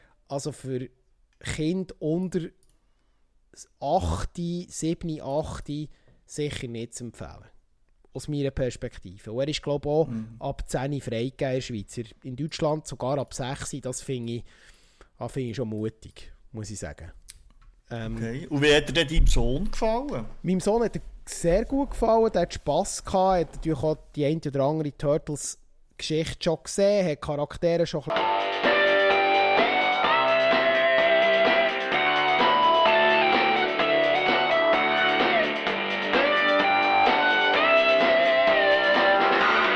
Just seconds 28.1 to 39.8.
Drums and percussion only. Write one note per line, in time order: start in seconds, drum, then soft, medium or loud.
28.16 kick loud
28.16 closed hi-hat medium
28.16 shaker medium
28.40 closed hi-hat medium
28.40 shaker medium
28.52 closed hi-hat medium
28.63 kick loud
28.63 snare loud
28.63 closed hi-hat medium
28.63 shaker medium
28.87 closed hi-hat medium
28.87 shaker medium
28.99 closed hi-hat medium
29.10 kick loud
29.10 closed hi-hat medium
29.10 shaker loud
29.34 closed hi-hat medium
29.34 shaker medium
29.57 kick loud
29.57 snare loud
29.57 closed hi-hat medium
29.57 shaker medium
29.80 closed hi-hat medium
29.80 shaker medium
29.92 closed hi-hat medium
30.03 kick loud
30.03 closed hi-hat medium
30.03 shaker medium
30.27 closed hi-hat medium
30.27 shaker medium
30.40 closed hi-hat medium
30.51 kick loud
30.51 snare loud
30.51 closed hi-hat medium
30.51 shaker medium
30.74 closed hi-hat medium
30.74 shaker medium
30.98 kick loud
30.98 closed hi-hat medium
30.98 shaker medium
31.22 closed hi-hat medium
31.22 shaker medium
31.33 closed hi-hat medium
31.45 kick loud
31.45 snare loud
31.45 closed hi-hat medium
31.45 shaker medium
31.68 closed hi-hat medium
31.68 shaker medium
31.80 closed hi-hat medium
31.92 kick loud
31.92 closed hi-hat medium
31.92 shaker medium
32.15 closed hi-hat medium
32.15 shaker medium
32.28 closed hi-hat medium
32.39 kick loud
32.39 snare loud
32.39 closed hi-hat medium
32.39 shaker medium
32.63 closed hi-hat medium
32.63 shaker medium
32.74 closed hi-hat medium
32.86 kick loud
32.86 closed hi-hat medium
32.86 shaker loud
33.09 closed hi-hat medium
33.09 shaker medium
33.32 kick loud
33.32 snare loud
33.32 closed hi-hat medium
33.32 shaker medium
33.56 closed hi-hat medium
33.68 closed hi-hat medium
33.79 kick loud
33.79 closed hi-hat medium
33.79 shaker medium
34.03 closed hi-hat medium
34.03 shaker medium
34.15 closed hi-hat medium
34.26 kick loud
34.26 snare loud
34.26 closed hi-hat medium
34.26 shaker medium
34.50 closed hi-hat medium
34.50 shaker medium
34.72 kick loud
34.72 closed hi-hat medium
34.72 shaker loud
34.96 closed hi-hat medium
34.96 shaker medium
35.08 closed hi-hat medium
35.19 kick loud
35.19 snare loud
35.19 closed hi-hat medium
35.19 shaker loud
35.43 closed hi-hat medium
35.43 shaker medium
35.55 closed hi-hat medium
35.67 kick loud
35.67 closed hi-hat medium
35.67 shaker loud
35.90 closed hi-hat medium
35.90 shaker medium
36.02 closed hi-hat medium
36.13 kick loud
36.13 snare loud
36.13 closed hi-hat medium
36.13 shaker loud
36.36 closed hi-hat medium
36.36 shaker medium
36.48 closed hi-hat medium
36.59 kick loud
36.59 closed hi-hat medium
36.59 shaker loud
36.82 closed hi-hat medium
36.82 shaker medium
37.05 kick loud
37.05 snare loud
37.05 closed hi-hat medium
37.05 shaker loud
37.29 closed hi-hat medium
37.29 shaker medium
37.41 closed hi-hat medium
37.53 kick loud
37.53 closed hi-hat medium
37.53 shaker loud
37.76 closed hi-hat medium
37.76 shaker medium
37.88 closed hi-hat medium
37.98 kick loud
37.98 snare medium
37.98 closed hi-hat medium
37.98 shaker loud
38.22 closed hi-hat medium
38.22 shaker medium
38.46 kick loud
38.46 closed hi-hat medium
38.46 shaker loud
38.70 closed hi-hat medium
38.70 shaker medium
38.83 snare soft
38.83 closed hi-hat medium
38.92 kick loud
38.92 snare loud
38.92 closed hi-hat medium
38.92 shaker loud
39.16 snare medium
39.16 shaker medium
39.30 snare medium
39.39 kick loud
39.39 crash loud
39.39 shaker loud
39.63 ride medium
39.63 shaker medium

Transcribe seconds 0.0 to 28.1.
Also für Kinder unter 8, 7, 8 sicher nicht zu empfehlen. Aus meiner Perspektive. Und er ist, glaube ich, auch mhm. ab 10 freigegeben in der Schweiz. In Deutschland sogar ab 6. Das finde ich, das find ich schon mutig, muss ich sagen. Ähm, okay. Und wie hat dir denn deinem Sohn gefallen? Meinem Sohn hat er sehr gut gefallen. Der hat Spass gehabt. Er hat natürlich auch die eine oder andere Turtles-Geschichte schon gesehen, hat Charaktere schon ein